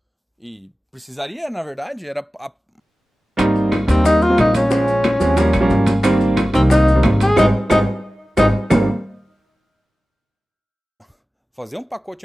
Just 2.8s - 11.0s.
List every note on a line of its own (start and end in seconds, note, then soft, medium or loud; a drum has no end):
3.37 3.85 G#1 medium
3.37 3.73 G3 loud
3.37 3.73 A#3 medium
3.37 3.73 C4 medium
3.37 3.73 D#4 loud
3.37 high bongo medium
3.37 high conga soft
3.37 high timbale loud
3.37 claves medium
3.37 maracas medium
3.55 high bongo soft
3.55 high conga soft
3.55 maracas soft
3.72 high bongo medium
3.72 high conga medium
3.72 high timbale medium
3.72 claves medium
3.72 maracas soft
3.87 4.34 D#2 loud
3.87 3.99 G3 medium
3.87 4.00 A#3 medium
3.87 4.00 C4 medium
3.87 4.05 C4 medium
3.87 4.00 D#4 medium
3.87 high bongo soft
3.87 high conga soft
3.87 high timbale medium
3.87 maracas medium
4.04 4.22 G3 medium
4.04 4.22 A#3 medium
4.04 4.22 C4 medium
4.04 4.22 D#4 medium
4.04 4.24 D#4 loud
4.04 high bongo medium
4.04 high conga soft
4.04 maracas medium
4.22 4.39 F4 loud
4.22 high bongo soft
4.22 high conga soft
4.22 maracas soft
4.29 4.59 G3 medium
4.29 4.59 A#3 medium
4.29 4.59 C4 medium
4.29 4.59 F4 medium
4.38 5.15 A#1 medium
4.38 4.55 D#4 loud
4.38 high bongo soft
4.38 low bongo medium
4.38 high conga medium
4.38 high timbale medium
4.38 claves medium
4.38 maracas soft
4.55 5.85 C#4 medium
4.55 high conga medium
4.55 high timbale medium
4.55 maracas medium
4.70 5.06 F3 medium
4.70 5.06 G#3 medium
4.70 5.06 C#4 medium
4.70 5.06 C5 medium
4.70 high bongo medium
4.70 high conga soft
4.70 maracas medium
4.88 high bongo soft
4.88 high conga soft
4.88 maracas soft
5.04 high bongo medium
5.04 high conga medium
5.04 high timbale medium
5.04 claves medium
5.04 maracas soft
5.20 5.52 D#2 loud
5.20 5.32 F3 medium
5.20 5.32 G#3 medium
5.20 5.33 C4 medium
5.20 5.33 C#4 medium
5.20 high bongo soft
5.20 high conga soft
5.20 maracas medium
5.36 5.54 F3 medium
5.36 5.55 G3 medium
5.36 5.55 A#3 medium
5.36 5.55 C#4 loud
5.36 high bongo medium
5.36 high conga soft
5.36 high timbale medium
5.36 maracas medium
5.53 5.70 A#1 medium
5.53 high bongo soft
5.53 high conga soft
5.53 high timbale medium
5.53 claves medium
5.53 maracas soft
5.60 5.91 F3 medium
5.60 5.91 G3 medium
5.60 5.91 A#3 medium
5.60 5.91 C#4 loud
5.70 6.48 G#1 medium
5.70 high bongo soft
5.70 low bongo medium
5.70 high conga soft
5.70 maracas soft
5.87 high conga medium
5.87 high timbale medium
5.87 maracas medium
6.03 6.39 D#3 loud
6.03 6.39 G3 medium
6.03 6.39 A#3 medium
6.03 6.39 C4 loud
6.03 high bongo medium
6.03 high conga soft
6.03 high timbale loud
6.03 claves medium
6.03 maracas medium
6.21 high bongo soft
6.21 high conga soft
6.21 maracas soft
6.37 high bongo medium
6.37 high conga medium
6.37 high timbale medium
6.37 claves medium
6.37 maracas soft
6.53 7.00 C2 loud
6.53 6.65 D#3 medium
6.53 6.65 G3 medium
6.53 6.66 A#3 medium
6.53 6.62 C4 medium
6.53 6.66 D#4 medium
6.53 high bongo soft
6.53 high conga soft
6.53 high timbale medium
6.53 maracas medium
6.69 6.88 D#3 medium
6.69 6.88 G3 medium
6.69 6.88 A#3 medium
6.69 6.88 C4 medium
6.69 7.02 D#4 medium
6.69 high bongo medium
6.69 high conga soft
6.69 maracas medium
6.87 high bongo soft
6.87 high conga soft
6.87 maracas soft
6.95 7.24 D#3 medium
6.95 7.25 G3 medium
6.95 7.25 A#3 medium
6.95 7.25 C4 medium
7.03 7.35 G#1 loud
7.03 high bongo soft
7.03 low bongo medium
7.03 high conga medium
7.03 high timbale medium
7.03 low timbale medium
7.03 claves medium
7.03 maracas soft
7.20 7.37 G#4 medium
7.20 high conga medium
7.20 high timbale medium
7.20 maracas medium
7.37 7.50 G#1 medium
7.37 7.48 G3 loud
7.37 7.48 G#3 loud
7.37 7.48 C4 loud
7.37 7.46 D#4 medium
7.37 high bongo medium
7.37 high conga loud
7.37 high timbale loud
7.37 claves medium
7.37 maracas medium
7.70 7.83 G#1 loud
7.70 7.81 G3 medium
7.70 7.81 G#3 medium
7.70 7.81 C4 medium
7.70 7.80 D#4 medium
7.70 high bongo loud
7.70 high conga medium
7.70 high timbale medium
7.70 claves loud
7.70 maracas medium
8.37 8.50 G#1 loud
8.37 8.48 G3 medium
8.37 8.48 G#3 medium
8.37 8.48 C4 medium
8.37 8.46 D#4 medium
8.37 high bongo medium
8.37 high conga medium
8.37 high timbale loud
8.37 claves medium
8.37 maracas medium
8.70 8.86 G#1 medium
8.70 8.86 D#3 medium
8.70 8.86 G3 medium
8.70 8.86 A#3 medium
8.70 8.86 C4 medium
8.70 low bongo loud
8.70 low conga loud
8.70 low timbale loud
8.70 claves medium
8.70 maracas medium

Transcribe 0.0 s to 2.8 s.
E precisaria, na verdade, era